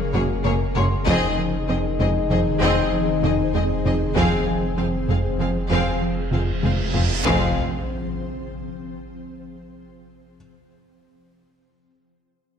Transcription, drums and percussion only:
0.13 taiko mid
0.44 taiko mid
0.75 taiko mid
1.06 taiko
1.99 taiko mid
2.30 taiko mid
3.23 taiko mid
3.54 taiko mid
3.85 taiko mid
4.16 taiko
5.08 taiko mid
5.40 taiko mid
6.32 taiko mid
6.63 taiko mid
6.94 taiko low
7.25 taiko

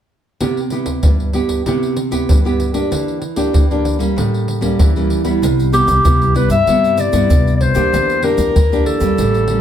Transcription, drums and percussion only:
0.41 pandeiro, surdo
0.57 pandeiro
0.70 pandeiro
0.86 pandeiro, surdo
1.03 pandeiro, surdo
1.20 pandeiro
1.33 pandeiro
1.49 pandeiro, surdo
1.66 pandeiro, surdo
1.83 pandeiro
1.96 pandeiro
2.12 pandeiro, surdo
2.29 pandeiro, surdo
2.46 pandeiro
2.60 pandeiro
2.74 pandeiro, surdo
2.92 pandeiro, surdo
3.08 pandeiro
3.22 pandeiro
3.36 pandeiro, surdo
3.54 pandeiro, surdo
3.71 pandeiro
3.85 pandeiro, surdo
4.00 pandeiro, surdo
4.18 pandeiro, surdo
4.34 pandeiro
4.48 pandeiro
4.62 pandeiro, surdo
4.79 pandeiro, surdo
4.96 pandeiro
5.10 pandeiro
5.25 pandeiro, surdo
5.43 pandeiro, shaker, surdo
5.59 pandeiro, shaker
5.73 pandeiro, shaker
5.88 pandeiro, shaker, surdo
6.05 pandeiro, shaker, surdo
6.22 pandeiro, shaker
6.36 pandeiro
6.50 pandeiro, shaker, surdo
6.67 pandeiro, shaker, surdo
6.84 pandeiro, shaker
6.98 pandeiro, shaker
7.13 pandeiro, shaker, surdo
7.30 pandeiro, shaker, surdo
7.47 pandeiro, shaker
7.61 pandeiro
7.75 pandeiro, shaker, surdo
7.94 pandeiro, shaker, surdo
8.10 pandeiro, shaker
8.22 pandeiro
8.38 pandeiro, shaker, surdo
8.56 pandeiro, shaker, surdo
8.73 pandeiro, shaker
8.86 pandeiro, surdo
9.00 pandeiro, shaker, surdo
9.18 pandeiro, shaker, surdo
9.34 pandeiro, shaker
9.48 pandeiro

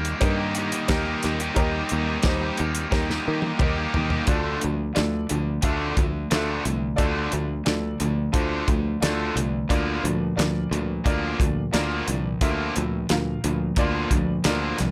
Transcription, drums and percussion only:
0.05 closed hi-hat
0.21 kick, closed hi-hat, cowbell
0.55 closed hi-hat
0.72 closed hi-hat
0.88 kick, snare, closed hi-hat, cowbell
1.23 snare, closed hi-hat
1.40 closed hi-hat
1.56 kick, closed hi-hat, cowbell
1.89 closed hi-hat
2.23 kick, snare, closed hi-hat, cowbell
2.57 closed hi-hat
2.75 closed hi-hat
2.92 kick, snare, cowbell
3.10 snare
3.42 high tom
3.59 kick, mid tom, cowbell
3.94 floor tom
4.10 floor tom
4.27 kick, closed hi-hat
4.61 closed hi-hat
4.96 snare, closed hi-hat
5.29 closed hi-hat
5.62 kick, closed hi-hat
5.97 kick, closed hi-hat
6.31 snare, closed hi-hat
6.65 closed hi-hat
6.98 kick, closed hi-hat
7.32 closed hi-hat
7.66 snare, closed hi-hat
8.00 closed hi-hat
8.34 kick, closed hi-hat
8.68 kick, closed hi-hat
9.03 snare, closed hi-hat
9.37 closed hi-hat
9.70 kick, closed hi-hat
10.05 closed hi-hat
10.39 snare, closed hi-hat
10.73 closed hi-hat
11.06 kick, closed hi-hat
11.40 kick, closed hi-hat
11.74 snare, closed hi-hat
12.08 closed hi-hat
12.41 kick, closed hi-hat
12.76 closed hi-hat
13.09 snare, closed hi-hat
13.44 closed hi-hat
13.76 kick, closed hi-hat
14.11 kick, closed hi-hat
14.44 snare, closed hi-hat
14.78 snare, closed hi-hat

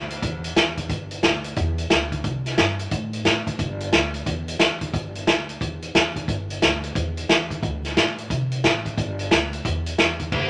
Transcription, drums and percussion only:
0.10 closed hi-hat
0.22 kick, closed hi-hat
0.44 closed hi-hat
0.56 snare, closed hi-hat
0.77 kick, closed hi-hat
0.89 kick, closed hi-hat
1.11 closed hi-hat
1.23 snare, closed hi-hat
1.44 closed hi-hat
1.56 kick, closed hi-hat
1.78 closed hi-hat
1.90 snare, closed hi-hat
2.12 kick, closed hi-hat
2.24 kick, closed hi-hat
2.46 snare, closed hi-hat
2.58 snare, closed hi-hat
2.79 closed hi-hat
2.91 kick, closed hi-hat
3.13 closed hi-hat
3.25 snare, closed hi-hat
3.47 kick, closed hi-hat
3.59 kick, closed hi-hat
3.80 closed hi-hat
3.93 snare, closed hi-hat
4.14 closed hi-hat
4.26 kick, closed hi-hat
4.48 closed hi-hat
4.59 snare, closed hi-hat
4.81 kick, closed hi-hat
4.94 kick, closed hi-hat
5.15 closed hi-hat
5.27 snare, closed hi-hat
5.49 closed hi-hat
5.61 kick, closed hi-hat
5.82 closed hi-hat
5.95 snare, closed hi-hat
6.16 kick, closed hi-hat
6.28 kick, closed hi-hat
6.50 closed hi-hat
6.62 snare, closed hi-hat
6.84 closed hi-hat
6.95 kick, closed hi-hat
7.17 closed hi-hat
7.29 snare, closed hi-hat
7.50 kick, closed hi-hat
7.63 kick, closed hi-hat
7.85 snare, closed hi-hat
7.97 snare, closed hi-hat
8.18 closed hi-hat
8.30 kick, closed hi-hat
8.52 closed hi-hat
8.64 snare, closed hi-hat
8.85 kick, closed hi-hat
8.98 kick, closed hi-hat
9.19 closed hi-hat
9.31 snare, closed hi-hat
9.53 closed hi-hat
9.65 kick, closed hi-hat
9.86 closed hi-hat
9.98 snare, closed hi-hat
10.20 kick, closed hi-hat
10.32 kick, crash

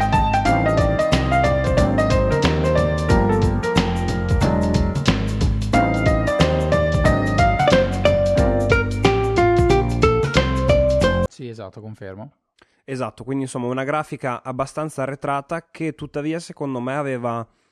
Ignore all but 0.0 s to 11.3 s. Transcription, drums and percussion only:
0.01 closed hi-hat, shaker
0.13 kick, closed hi-hat, high conga, low conga, shaker
0.33 closed hi-hat, shaker
0.45 closed hi-hat, shaker
0.69 shaker
0.77 kick, closed hi-hat, shaker
0.99 closed hi-hat, shaker
1.12 snare, closed hi-hat, shaker
1.32 shaker
1.44 closed hi-hat, low conga, shaker
1.64 kick, closed hi-hat, shaker
1.77 kick, closed hi-hat, high conga, shaker
1.99 closed hi-hat, shaker
2.10 kick, closed hi-hat, shaker
2.32 closed hi-hat, high conga, shaker
2.42 snare, closed hi-hat, shaker
2.65 closed hi-hat, shaker
2.77 closed hi-hat, high conga, low conga, shaker
2.98 closed hi-hat, shaker
3.09 kick, closed hi-hat, shaker
3.32 shaker
3.42 kick, closed hi-hat, shaker
3.63 closed hi-hat, shaker
3.76 snare, closed hi-hat, shaker
3.96 shaker
4.08 closed hi-hat, low conga, shaker
4.29 kick, closed hi-hat, shaker
4.41 closed hi-hat, high conga, shaker
4.62 closed hi-hat, shaker
4.74 kick, closed hi-hat, shaker
4.95 closed hi-hat, high conga, shaker
5.06 snare, closed hi-hat, shaker
5.28 closed hi-hat, shaker
5.41 kick, closed hi-hat, high conga, low conga, shaker
5.62 closed hi-hat, shaker
5.73 closed hi-hat, shaker
5.94 closed hi-hat, shaker
6.06 kick, closed hi-hat, shaker
6.27 closed hi-hat, shaker
6.40 snare, closed hi-hat, shaker
6.60 shaker
6.72 closed hi-hat, low conga, shaker
6.92 kick, closed hi-hat, shaker
7.05 kick, closed hi-hat, high conga, shaker
7.26 closed hi-hat, shaker
7.38 kick, closed hi-hat, shaker
7.60 closed hi-hat, high conga, shaker
7.70 snare, closed hi-hat, shaker
7.92 closed hi-hat, shaker
8.06 closed hi-hat, high conga, low conga, shaker
8.26 closed hi-hat, shaker
8.37 kick, closed hi-hat, shaker
8.60 shaker
8.70 kick, closed hi-hat, shaker
8.91 closed hi-hat, shaker
9.03 snare, closed hi-hat, shaker
9.24 shaker
9.36 closed hi-hat, low conga, shaker
9.57 kick, closed hi-hat, shaker
9.70 closed hi-hat, high conga, shaker
9.90 closed hi-hat, shaker
10.02 kick, closed hi-hat, shaker
10.23 closed hi-hat, high conga, shaker
10.34 snare, closed hi-hat, shaker
10.56 closed hi-hat, shaker
10.68 kick, closed hi-hat, low conga, shaker
10.89 closed hi-hat, shaker
11.00 closed hi-hat, shaker

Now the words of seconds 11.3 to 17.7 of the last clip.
Sì, esatto, confermo. Esatto, quindi insomma una grafica abbastanza arretrata che tuttavia secondo me aveva